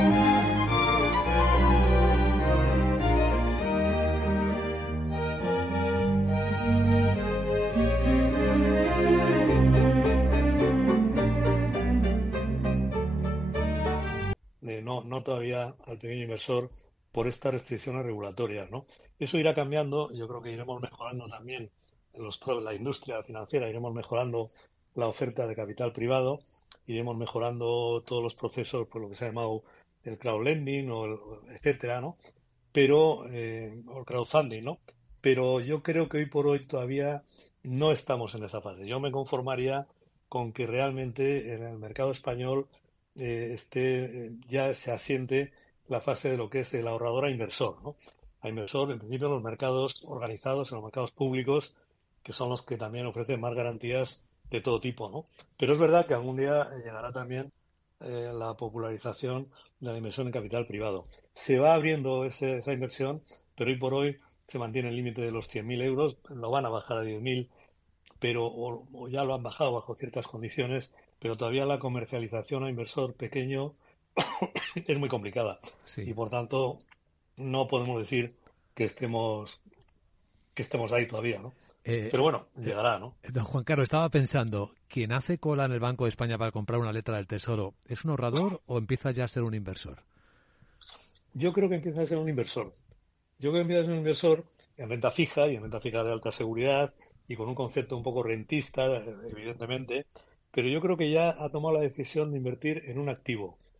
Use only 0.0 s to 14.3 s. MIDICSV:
0, 0, Header, 1, 6, 480
1, 0, Start_track
1, 0, Tempo, 573614
1, 100, Time_signature, 2, 2, 24, 8
1, 2021, Tempo, 603015
1, 3941, Tempo, 584795
1, 5861, Tempo, 572519
1, 9701, Tempo, 600000
1, 11769, End_track
2, 0, Start_track
2, 0, Title_t, "Violin section"
2, 0, Program_c, 0, 48
2, 0, Note_on_c, 0, 79, 77
2, 94, Note_off_c, 0, 79, 0
2, 101, Note_on_c, 0, 80, 75
2, 451, Note_off_c, 0, 80, 0
2, 469, Note_on_c, 0, 84, 69
2, 515, Note_off_c, 0, 84, 0
2, 585, Note_on_c, 0, 86, 81
2, 933, Note_off_c, 0, 86, 0
2, 947, Note_on_c, 0, 83, 63
2, 993, Note_off_c, 0, 83, 0
2, 1060, Note_on_c, 0, 80, 70
2, 1176, Note_off_c, 0, 80, 0
2, 1182, Note_on_c, 0, 84, 71
2, 1300, Note_off_c, 0, 84, 0
2, 1302, Note_on_c, 0, 83, 65
2, 1419, Note_off_c, 0, 83, 0
2, 1433, Note_on_c, 0, 80, 62
2, 1542, Note_on_c, 0, 79, 64
2, 1545, Note_off_c, 0, 80, 0
2, 2023, Note_off_c, 0, 79, 0
2, 2491, Note_on_c, 0, 77, 64
2, 2602, Note_off_c, 0, 77, 0
2, 2618, Note_on_c, 0, 75, 46
2, 2729, Note_on_c, 0, 72, 49
2, 2732, Note_off_c, 0, 75, 0
2, 2777, Note_off_c, 0, 72, 0
2, 2857, Note_on_c, 0, 74, 46
2, 2969, Note_on_c, 0, 75, 47
2, 2973, Note_off_c, 0, 74, 0
2, 3456, Note_off_c, 0, 75, 0
2, 4174, Note_on_c, 0, 79, 38
2, 4414, Note_off_c, 0, 79, 0
2, 4419, Note_on_c, 0, 80, 36
2, 4651, Note_off_c, 0, 80, 0
2, 4661, Note_on_c, 0, 80, 35
2, 4897, Note_off_c, 0, 80, 0
2, 5143, Note_on_c, 0, 79, 39
2, 5606, Note_off_c, 0, 79, 0
2, 5616, Note_on_c, 0, 79, 40
2, 5853, Note_off_c, 0, 79, 0
2, 5854, Note_on_c, 0, 75, 39
2, 6096, Note_off_c, 0, 75, 0
2, 6108, Note_on_c, 0, 75, 43
2, 6340, Note_off_c, 0, 75, 0
2, 6350, Note_on_c, 0, 75, 45
2, 6572, Note_off_c, 0, 75, 0
2, 6583, Note_on_c, 0, 75, 48
2, 6815, Note_off_c, 0, 75, 0
2, 6825, Note_on_c, 0, 75, 45
2, 7045, Note_off_c, 0, 75, 0
2, 7055, Note_on_c, 0, 75, 54
2, 7529, Note_off_c, 0, 75, 0
2, 7541, Note_on_c, 0, 75, 49
2, 7778, Note_off_c, 0, 75, 0
2, 7797, Note_on_c, 0, 75, 57
2, 7864, Note_off_c, 0, 75, 0
2, 8024, Note_on_c, 0, 75, 51
2, 8091, Note_off_c, 0, 75, 0
2, 8273, Note_on_c, 0, 75, 57
2, 8340, Note_off_c, 0, 75, 0
2, 8509, Note_on_c, 0, 75, 49
2, 8576, Note_off_c, 0, 75, 0
2, 8735, Note_on_c, 0, 74, 57
2, 8802, Note_off_c, 0, 74, 0
2, 8976, Note_on_c, 0, 74, 46
2, 9043, Note_off_c, 0, 74, 0
2, 9217, Note_on_c, 0, 74, 49
2, 9284, Note_off_c, 0, 74, 0
2, 9453, Note_on_c, 0, 74, 43
2, 9520, Note_off_c, 0, 74, 0
2, 9699, Note_on_c, 0, 77, 48
2, 9763, Note_off_c, 0, 77, 0
2, 9932, Note_on_c, 0, 77, 44
2, 9996, Note_off_c, 0, 77, 0
2, 10164, Note_on_c, 0, 75, 40
2, 10228, Note_off_c, 0, 75, 0
2, 10414, Note_on_c, 0, 75, 35
2, 10478, Note_off_c, 0, 75, 0
2, 10644, Note_on_c, 0, 74, 35
2, 10708, Note_off_c, 0, 74, 0
2, 10896, Note_on_c, 0, 74, 35
2, 10960, Note_off_c, 0, 74, 0
2, 11136, Note_on_c, 0, 74, 32
2, 11200, Note_off_c, 0, 74, 0
2, 11381, Note_on_c, 0, 74, 30
2, 11445, Note_off_c, 0, 74, 0
2, 11769, End_track
3, 0, Start_track
3, 0, Title_t, "Violin section"
3, 0, Program_c, 1, 48
3, 0, Note_on_c, 1, 63, 45
3, 0, Note_on_c, 1, 72, 46
3, 103, Note_on_c, 1, 65, 52
3, 105, Note_off_c, 1, 72, 0
3, 105, Note_on_c, 1, 77, 49
3, 107, Note_off_c, 1, 63, 0
3, 323, Note_off_c, 1, 65, 0
3, 324, Note_off_c, 1, 77, 0
3, 341, Note_on_c, 1, 80, 42
3, 345, Note_on_c, 1, 68, 46
3, 579, Note_off_c, 1, 80, 0
3, 581, Note_off_c, 1, 68, 0
3, 588, Note_on_c, 1, 70, 46
3, 592, Note_on_c, 1, 77, 46
3, 806, Note_off_c, 1, 70, 0
3, 808, Note_off_c, 1, 77, 0
3, 831, Note_on_c, 1, 68, 42
3, 831, Note_on_c, 1, 74, 43
3, 1056, Note_off_c, 1, 74, 0
3, 1063, Note_off_c, 1, 68, 0
3, 1067, Note_on_c, 1, 74, 49
3, 1070, Note_on_c, 1, 71, 43
3, 1285, Note_off_c, 1, 71, 0
3, 1285, Note_off_c, 1, 74, 0
3, 1295, Note_on_c, 1, 71, 38
3, 1299, Note_on_c, 1, 67, 38
3, 1534, Note_off_c, 1, 71, 0
3, 1539, Note_off_c, 1, 67, 0
3, 1544, Note_on_c, 1, 71, 43
3, 1547, Note_on_c, 1, 74, 40
3, 1775, Note_off_c, 1, 71, 0
3, 1783, Note_off_c, 1, 74, 0
3, 1783, Note_on_c, 1, 67, 38
3, 1785, Note_on_c, 1, 71, 38
3, 2019, Note_on_c, 1, 72, 39
3, 2020, Note_on_c, 1, 75, 46
3, 2023, Note_off_c, 1, 67, 0
3, 2024, Note_off_c, 1, 71, 0
3, 2237, Note_off_c, 1, 72, 0
3, 2237, Note_off_c, 1, 75, 0
3, 2254, Note_on_c, 1, 72, 34
3, 2255, Note_on_c, 1, 67, 38
3, 2491, Note_off_c, 1, 72, 0
3, 2492, Note_off_c, 1, 67, 0
3, 2494, Note_on_c, 1, 65, 37
3, 2494, Note_on_c, 1, 70, 37
3, 2715, Note_off_c, 1, 70, 0
3, 2716, Note_off_c, 1, 65, 0
3, 2738, Note_on_c, 1, 68, 33
3, 2740, Note_on_c, 1, 74, 34
3, 2972, Note_on_c, 1, 70, 35
3, 2975, Note_off_c, 1, 70, 0
3, 2975, Note_on_c, 1, 70, 36
3, 2977, Note_off_c, 1, 68, 0
3, 2978, Note_off_c, 1, 74, 0
3, 3200, Note_off_c, 1, 70, 0
3, 3209, Note_on_c, 1, 67, 31
3, 3211, Note_on_c, 1, 75, 30
3, 3448, Note_on_c, 1, 70, 39
3, 3455, Note_off_c, 1, 67, 0
3, 3456, Note_off_c, 1, 75, 0
3, 3678, Note_off_c, 1, 70, 0
3, 3684, Note_on_c, 1, 74, 42
3, 3931, Note_off_c, 1, 74, 0
3, 4177, Note_on_c, 1, 75, 36
3, 4416, Note_off_c, 1, 75, 0
3, 4425, Note_on_c, 1, 74, 37
3, 4653, Note_off_c, 1, 74, 0
3, 4662, Note_on_c, 1, 74, 37
3, 4898, Note_off_c, 1, 74, 0
3, 5139, Note_on_c, 1, 75, 39
3, 5609, Note_off_c, 1, 75, 0
3, 5632, Note_on_c, 1, 75, 40
3, 5861, Note_off_c, 1, 75, 0
3, 5867, Note_on_c, 1, 72, 43
3, 6094, Note_off_c, 1, 72, 0
3, 6104, Note_on_c, 1, 72, 42
3, 6340, Note_off_c, 1, 72, 0
3, 6345, Note_on_c, 1, 73, 45
3, 6576, Note_off_c, 1, 73, 0
3, 6586, Note_on_c, 1, 73, 43
3, 6819, Note_off_c, 1, 73, 0
3, 6821, Note_on_c, 1, 72, 48
3, 7050, Note_off_c, 1, 72, 0
3, 7060, Note_on_c, 1, 72, 42
3, 7531, Note_off_c, 1, 72, 0
3, 7547, Note_on_c, 1, 72, 47
3, 7781, Note_off_c, 1, 72, 0
3, 7790, Note_on_c, 1, 69, 55
3, 7857, Note_off_c, 1, 69, 0
3, 8024, Note_on_c, 1, 69, 46
3, 8091, Note_off_c, 1, 69, 0
3, 8265, Note_on_c, 1, 69, 53
3, 8332, Note_off_c, 1, 69, 0
3, 8507, Note_on_c, 1, 69, 50
3, 8574, Note_off_c, 1, 69, 0
3, 8742, Note_on_c, 1, 69, 55
3, 8809, Note_off_c, 1, 69, 0
3, 8968, Note_on_c, 1, 69, 41
3, 9035, Note_off_c, 1, 69, 0
3, 9213, Note_on_c, 1, 70, 50
3, 9280, Note_off_c, 1, 70, 0
3, 9446, Note_on_c, 1, 70, 44
3, 9513, Note_off_c, 1, 70, 0
3, 9692, Note_on_c, 1, 74, 45
3, 9756, Note_off_c, 1, 74, 0
3, 9931, Note_on_c, 1, 74, 41
3, 9995, Note_off_c, 1, 74, 0
3, 10168, Note_on_c, 1, 72, 43
3, 10232, Note_off_c, 1, 72, 0
3, 10415, Note_on_c, 1, 72, 35
3, 10479, Note_off_c, 1, 72, 0
3, 10664, Note_on_c, 1, 69, 35
3, 10728, Note_off_c, 1, 69, 0
3, 10906, Note_on_c, 1, 69, 30
3, 10970, Note_off_c, 1, 69, 0
3, 11146, Note_on_c, 1, 74, 46
3, 11148, Note_on_c, 1, 63, 50
3, 11210, Note_off_c, 1, 74, 0
3, 11388, Note_on_c, 1, 66, 41
3, 11452, Note_off_c, 1, 66, 0
3, 11483, Note_off_c, 1, 63, 0
3, 11509, Note_on_c, 1, 67, 51
3, 11769, Note_off_c, 1, 67, 0
3, 11769, End_track
4, 0, Start_track
4, 0, Title_t, "Viola section"
4, 0, Program_c, 2, 48
4, 0, Note_on_c, 2, 55, 51
4, 0, Note_on_c, 2, 63, 48
4, 96, Note_off_c, 2, 55, 0
4, 96, Note_off_c, 2, 63, 0
4, 97, Note_on_c, 2, 60, 53
4, 99, Note_on_c, 2, 56, 51
4, 320, Note_off_c, 2, 60, 0
4, 321, Note_off_c, 2, 56, 0
4, 333, Note_on_c, 2, 56, 50
4, 334, Note_on_c, 2, 53, 47
4, 571, Note_on_c, 2, 50, 50
4, 571, Note_on_c, 2, 65, 50
4, 575, Note_off_c, 2, 53, 0
4, 575, Note_off_c, 2, 56, 0
4, 797, Note_off_c, 2, 50, 0
4, 797, Note_off_c, 2, 65, 0
4, 811, Note_on_c, 2, 62, 45
4, 814, Note_on_c, 2, 53, 49
4, 1031, Note_off_c, 2, 53, 0
4, 1041, Note_on_c, 2, 53, 51
4, 1041, Note_on_c, 2, 65, 47
4, 1053, Note_off_c, 2, 62, 0
4, 1271, Note_off_c, 2, 65, 0
4, 1272, Note_off_c, 2, 53, 0
4, 1285, Note_on_c, 2, 62, 42
4, 1289, Note_on_c, 2, 55, 45
4, 1528, Note_on_c, 2, 53, 44
4, 1528, Note_on_c, 2, 65, 45
4, 1532, Note_off_c, 2, 62, 0
4, 1533, Note_off_c, 2, 55, 0
4, 1773, Note_off_c, 2, 65, 0
4, 1773, Note_on_c, 2, 55, 45
4, 1774, Note_off_c, 2, 53, 0
4, 1774, Note_on_c, 2, 62, 41
4, 2012, Note_on_c, 2, 51, 44
4, 2013, Note_on_c, 2, 63, 45
4, 2018, Note_off_c, 2, 55, 0
4, 2018, Note_off_c, 2, 62, 0
4, 2233, Note_off_c, 2, 51, 0
4, 2234, Note_off_c, 2, 63, 0
4, 2245, Note_on_c, 2, 60, 40
4, 2247, Note_on_c, 2, 55, 38
4, 2487, Note_off_c, 2, 55, 0
4, 2487, Note_off_c, 2, 60, 0
4, 2488, Note_on_c, 2, 56, 38
4, 2489, Note_on_c, 2, 62, 38
4, 2712, Note_off_c, 2, 56, 0
4, 2713, Note_off_c, 2, 62, 0
4, 2724, Note_on_c, 2, 58, 35
4, 2726, Note_on_c, 2, 65, 34
4, 2969, Note_off_c, 2, 58, 0
4, 2970, Note_off_c, 2, 65, 0
4, 2970, Note_on_c, 2, 63, 34
4, 2971, Note_on_c, 2, 55, 35
4, 3198, Note_off_c, 2, 55, 0
4, 3198, Note_off_c, 2, 63, 0
4, 3206, Note_on_c, 2, 58, 31
4, 3209, Note_on_c, 2, 67, 31
4, 3452, Note_on_c, 2, 55, 35
4, 3453, Note_off_c, 2, 58, 0
4, 3454, Note_on_c, 2, 63, 35
4, 3455, Note_off_c, 2, 67, 0
4, 3694, Note_on_c, 2, 67, 32
4, 3695, Note_on_c, 2, 58, 33
4, 3697, Note_off_c, 2, 55, 0
4, 3698, Note_off_c, 2, 63, 0
4, 3936, Note_off_c, 2, 58, 0
4, 3936, Note_off_c, 2, 67, 0
4, 4188, Note_on_c, 2, 70, 35
4, 4414, Note_off_c, 2, 70, 0
4, 4424, Note_on_c, 2, 70, 36
4, 4658, Note_off_c, 2, 70, 0
4, 4669, Note_on_c, 2, 70, 38
4, 4901, Note_off_c, 2, 70, 0
4, 5141, Note_on_c, 2, 70, 42
4, 5607, Note_off_c, 2, 70, 0
4, 5616, Note_on_c, 2, 70, 42
4, 5853, Note_off_c, 2, 70, 0
4, 5868, Note_on_c, 2, 68, 39
4, 6096, Note_off_c, 2, 68, 0
4, 6106, Note_on_c, 2, 68, 45
4, 6340, Note_on_c, 2, 67, 49
4, 6341, Note_off_c, 2, 68, 0
4, 6576, Note_off_c, 2, 67, 0
4, 6592, Note_on_c, 2, 67, 45
4, 6820, Note_on_c, 2, 68, 50
4, 6822, Note_off_c, 2, 67, 0
4, 7056, Note_off_c, 2, 68, 0
4, 7071, Note_on_c, 2, 68, 53
4, 7537, Note_off_c, 2, 68, 0
4, 7555, Note_on_c, 2, 68, 50
4, 7785, Note_off_c, 2, 68, 0
4, 7794, Note_on_c, 2, 67, 58
4, 7861, Note_off_c, 2, 67, 0
4, 8035, Note_on_c, 2, 67, 51
4, 8102, Note_off_c, 2, 67, 0
4, 8265, Note_on_c, 2, 67, 52
4, 8332, Note_off_c, 2, 67, 0
4, 8501, Note_on_c, 2, 67, 48
4, 8568, Note_off_c, 2, 67, 0
4, 8740, Note_on_c, 2, 66, 52
4, 8807, Note_off_c, 2, 66, 0
4, 8978, Note_on_c, 2, 66, 54
4, 9045, Note_off_c, 2, 66, 0
4, 9223, Note_on_c, 2, 67, 49
4, 9290, Note_off_c, 2, 67, 0
4, 9455, Note_on_c, 2, 67, 46
4, 9522, Note_off_c, 2, 67, 0
4, 9695, Note_on_c, 2, 67, 47
4, 9759, Note_off_c, 2, 67, 0
4, 9931, Note_on_c, 2, 67, 41
4, 9995, Note_off_c, 2, 67, 0
4, 10165, Note_on_c, 2, 67, 41
4, 10229, Note_off_c, 2, 67, 0
4, 10411, Note_on_c, 2, 67, 38
4, 10475, Note_off_c, 2, 67, 0
4, 10658, Note_on_c, 2, 69, 38
4, 10722, Note_off_c, 2, 69, 0
4, 10903, Note_on_c, 2, 69, 34
4, 10967, Note_off_c, 2, 69, 0
4, 11150, Note_on_c, 2, 69, 37
4, 11214, Note_off_c, 2, 69, 0
4, 11385, Note_on_c, 2, 69, 33
4, 11449, Note_off_c, 2, 69, 0
4, 11769, End_track
5, 0, Start_track
5, 0, Title_t, "Cello section"
5, 0, Program_c, 3, 48
5, 0, Note_on_c, 3, 63, 64
5, 579, Note_on_c, 3, 62, 48
5, 581, Note_off_c, 3, 63, 0
5, 1048, Note_off_c, 3, 62, 0
5, 1057, Note_on_c, 3, 65, 55
5, 1530, Note_on_c, 3, 67, 50
5, 1537, Note_off_c, 3, 65, 0
5, 2007, Note_off_c, 3, 67, 0
5, 2018, Note_on_c, 3, 65, 46
5, 2253, Note_off_c, 3, 65, 0
5, 2255, Note_on_c, 3, 63, 42
5, 2492, Note_off_c, 3, 63, 0
5, 2494, Note_on_c, 3, 65, 44
5, 2970, Note_on_c, 3, 67, 44
5, 2974, Note_off_c, 3, 65, 0
5, 3685, Note_off_c, 3, 67, 0
5, 4412, Note_on_c, 3, 53, 47
5, 4478, Note_off_c, 3, 53, 0
5, 4656, Note_on_c, 3, 55, 58
5, 4889, Note_off_c, 3, 55, 0
5, 4899, Note_on_c, 3, 55, 58
5, 5253, Note_off_c, 3, 55, 0
5, 5268, Note_on_c, 3, 56, 54
5, 5314, Note_off_c, 3, 56, 0
5, 5389, Note_on_c, 3, 58, 56
5, 5737, Note_off_c, 3, 58, 0
5, 5751, Note_on_c, 3, 55, 50
5, 5865, Note_off_c, 3, 55, 0
5, 6350, Note_on_c, 3, 58, 63
5, 6417, Note_off_c, 3, 58, 0
5, 6591, Note_on_c, 3, 60, 71
5, 6821, Note_off_c, 3, 60, 0
5, 6822, Note_on_c, 3, 62, 82
5, 7174, Note_off_c, 3, 62, 0
5, 7189, Note_on_c, 3, 63, 77
5, 7298, Note_on_c, 3, 65, 83
5, 7303, Note_off_c, 3, 63, 0
5, 7661, Note_off_c, 3, 65, 0
5, 7676, Note_on_c, 3, 63, 80
5, 7790, Note_off_c, 3, 63, 0
5, 7790, Note_on_c, 3, 60, 88
5, 8503, Note_on_c, 3, 62, 81
5, 8507, Note_off_c, 3, 60, 0
5, 8737, Note_off_c, 3, 62, 0
5, 8744, Note_on_c, 3, 60, 80
5, 8977, Note_on_c, 3, 57, 74
5, 8981, Note_off_c, 3, 60, 0
5, 9215, Note_on_c, 3, 62, 66
5, 9216, Note_off_c, 3, 57, 0
5, 9698, Note_on_c, 3, 59, 77
5, 9699, Note_off_c, 3, 62, 0
5, 9927, Note_on_c, 3, 57, 68
5, 9930, Note_off_c, 3, 59, 0
5, 10399, Note_off_c, 3, 57, 0
5, 10410, Note_on_c, 3, 55, 57
5, 10650, Note_on_c, 3, 54, 54
5, 10654, Note_off_c, 3, 55, 0
5, 11368, Note_off_c, 3, 54, 0
5, 11769, End_track
6, 0, Start_track
6, 0, Title_t, "Double bass section"
6, 0, Program_c, 4, 48
6, 107, Note_on_c, 4, 32, 56
6, 580, Note_on_c, 4, 34, 54
6, 581, Note_off_c, 4, 32, 0
6, 1056, Note_on_c, 4, 35, 60
6, 1058, Note_off_c, 4, 34, 0
6, 2001, Note_off_c, 4, 35, 0
6, 2020, Note_on_c, 4, 36, 54
6, 2482, Note_off_c, 4, 36, 0
6, 2487, Note_on_c, 4, 34, 39
6, 2961, Note_off_c, 4, 34, 0
6, 2971, Note_on_c, 4, 39, 41
6, 3759, Note_off_c, 4, 39, 0
6, 3942, Note_on_c, 4, 39, 51
6, 4368, Note_off_c, 4, 39, 0
6, 4427, Note_on_c, 4, 41, 50
6, 4848, Note_off_c, 4, 41, 0
6, 4907, Note_on_c, 4, 31, 49
6, 5327, Note_off_c, 4, 31, 0
6, 5386, Note_on_c, 4, 31, 49
6, 5806, Note_off_c, 4, 31, 0
6, 5864, Note_on_c, 4, 32, 61
6, 6290, Note_off_c, 4, 32, 0
6, 6346, Note_on_c, 4, 34, 53
6, 6767, Note_off_c, 4, 34, 0
6, 6834, Note_on_c, 4, 36, 64
6, 7250, Note_off_c, 4, 36, 0
6, 7304, Note_on_c, 4, 36, 63
6, 7728, Note_off_c, 4, 36, 0
6, 7796, Note_on_c, 4, 36, 72
6, 8214, Note_off_c, 4, 36, 0
6, 8276, Note_on_c, 4, 36, 65
6, 8692, Note_off_c, 4, 36, 0
6, 8740, Note_on_c, 4, 36, 74
6, 9160, Note_off_c, 4, 36, 0
6, 9216, Note_on_c, 4, 34, 63
6, 9642, Note_off_c, 4, 34, 0
6, 9699, Note_on_c, 4, 35, 61
6, 10117, Note_off_c, 4, 35, 0
6, 10169, Note_on_c, 4, 36, 47
6, 10596, Note_off_c, 4, 36, 0
6, 10652, Note_on_c, 4, 38, 46
6, 11084, Note_off_c, 4, 38, 0
6, 11137, Note_on_c, 4, 38, 39
6, 11566, Note_off_c, 4, 38, 0
6, 11624, Note_on_c, 4, 31, 51
6, 11769, Note_off_c, 4, 31, 0
6, 11769, End_track
0, 0, End_of_file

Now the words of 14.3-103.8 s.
no, no todavía al pequeño inversor por estas restricciones regulatorias, ¿no? Eso irá cambiando, yo creo que iremos mejorando también los, la industria financiera, iremos mejorando la oferta de capital privado, iremos mejorando todos los procesos por lo que se ha llamado el crowdlending o el, etcétera, ¿no? Pero, eh, o el crowdfunding, ¿no? Pero yo creo que hoy por hoy todavía no estamos en esa fase. Yo me conformaría con que realmente en el mercado español eh, esté, eh, ya se asiente la fase de lo que es el ahorrador a inversor, ¿no? A inversor, en principio, en los mercados organizados, en los mercados públicos, que son los que también ofrecen más garantías de todo tipo, ¿no? Pero es verdad que algún día llegará también eh, la popularización de la inversión en capital privado. Se va abriendo esa inversión, pero hoy por hoy se mantiene el límite de los 100.000 euros, lo van a bajar a 10.000, pero o, ya lo han bajado bajo ciertas condiciones, pero todavía la comercialización a inversor pequeño es muy complicada y por tanto no podemos decir que estemos que estemos ahí todavía, ¿no? Eh, Pero bueno, eh, llegará, ¿no? Don Juan Carlos, estaba pensando, ¿quién hace cola en el Banco de España para comprar una letra del Tesoro, ¿es un ahorrador o empieza ya a ser un inversor? Yo creo que empieza a ser un inversor. Yo creo que empieza a ser un inversor en renta fija y en renta fija de alta seguridad y con un concepto un poco rentista, evidentemente, pero yo creo que ya ha tomado la decisión de invertir en un activo,